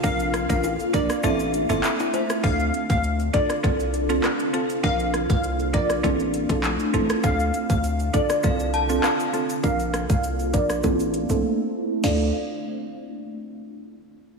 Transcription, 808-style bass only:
\new Staff \with { instrumentName = "808-style bass" } { \clef bass \time 4/4 \key d \minor \tempo 4 = 100 bes,,8. a,,8 r16 bes,,16 r16 a,,8. g,,16 r4 | d,8 r16 d,8. r8 c,4 r4 | bes,,8. c,8. bes,,8 a,,8. bes,,8 r16 a,,16 r16 | d,8 r16 d,8. r8 c,4 r4 |
bes,,8. c,8. bes,,8 a,,8. bes,,16 r4 | d,8 r2. r8 | }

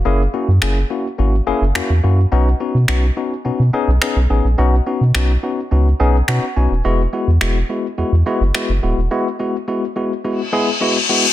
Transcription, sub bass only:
\new Staff \with { instrumentName = "Sub bass" } { \clef bass \time 4/4 \key b \major \tempo 4 = 106 fis,,8 r16 fis,16 fis,,8 r8 gis,,8 fis,,16 fis,,16 e,16 e,16 fis,8 | b,,8 r16 b,16 b,,8 r8 b,16 b,16 r16 b,,16 r16 b,,16 a,,16 ais,,16 | b,,8 r16 b,16 b,,8 r8 cis,8 b,,8 b,16 r16 b,,16 dis,,16 | e,,8 r16 e,16 e,,8 r8 e,16 e,16 r16 fis,,16 r16 fis,,16 d,,16 dis,,16 |
r1 | }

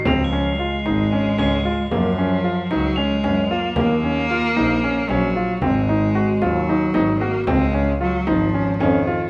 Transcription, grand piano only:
\new Staff \with { instrumentName = "Grand piano" } { \time 7/8 \key des \major \tempo 4 = 113 c'8 des'8 f'8 ees'8 des'8 des'8 f'8 | bes8 des'8 f'8 ees'8 des'8 des'8 f'8 | bes8 des'8 f'8 ees'8 des'8 des'8 f'8 | c'8 ees'8 ges'8 f'8 ees'8 ees'8 ges'8 |
c'8 des'8 f'8 ees'8 des'8 des'8 f'8 | }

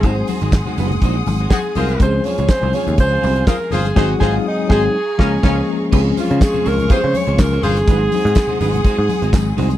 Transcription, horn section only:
\new Staff \with { instrumentName = "Horn section" } { \time 4/4 \key des \major \tempo 4 = 123 <c' ees' aes'>16 r2 r8. <ges' aes' c''>16 r16 <f' aes' c''>8~ | <f' aes' c''>16 r2 r8. <f' aes' c''>16 r16 <f' aes' c''>8 | <aes' c''>8 <aes' c''>8 r8 <aes' c''>8 r8 <des' f' bes'>8 <des' f' bes'>8 r8 | r2 <f' aes' c''>16 r4 r16 <f' aes' c''>8 |
r1 | }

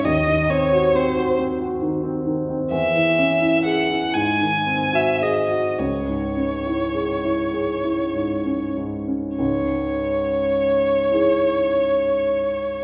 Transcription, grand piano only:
\new Staff \with { instrumentName = "Grand piano" } { \time 6/8 \key cis \minor \tempo 4. = 35 << { r2. | r2. | r2. | r4. <e' gis' cis''>4. | } \\ { ees,16 ees16 c'16 ges'16 c'16 ges'16 c'16 ges'16 ees16 c'16 ees16 c'16 | e,16 e16 cis'16 e'16 gis'16 e'16 gis,16 dis16 bis16 fis'16 gis'16 fis'16 | cis,16 gis,16 cis'16 e'16 gis'16 e'16 gis'16 e'16 gis,16 cis'16 gis,16 cis'16 | <cis, gis,>2. | } >> }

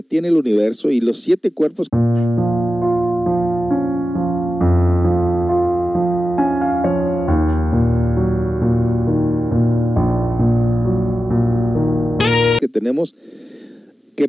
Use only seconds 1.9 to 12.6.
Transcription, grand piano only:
<<
  \new Staff \with { instrumentName = "Grand piano" } { \time 6/8 \key bes \minor \tempo 4. = 45 r2. | r2 aes''16 f''16 des''8 | r2. | r2. | }
  \new Staff \with { instrumentName = "Grand piano" } { \clef bass \time 6/8 \key bes \minor bes,8 f8 f'8 f8 des'8 f8 | f,8 f8 f'8 f8 des'8 f8 | ees,8 bes,8 ges8 bes,8 ees8 bes,8 | bes,,8 bes,8 ges8 bes,8 ees8 bes,8 | }
>>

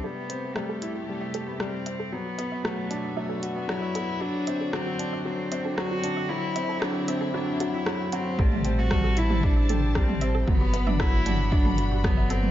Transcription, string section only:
\new Staff \with { instrumentName = "String section" } { \time 4/4 \key a \dorian \tempo 4 = 115 << { g'1 | fis'1~ | fis'1 | e'1 |
a''1 | b''1 | } \\ { <c a>1 | b,1 | <d c'>1~ | <d c'>1 |
<g c''>1 | fis''1 | } >> }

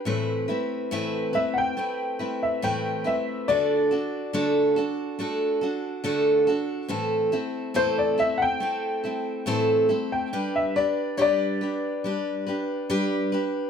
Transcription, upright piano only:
\new Staff \with { instrumentName = "Upright piano" } { \time 4/4 \key a \dorian \tempo 4 = 70 r4. e''16 <fis'' g''>4 e''16 g''8 e''8 | d''2 r2 | r4 c''16 d''16 e''16 <fis'' g''>2 g''16~ | g''16 e''16 d''8 <cis'' d''>2 r4 | }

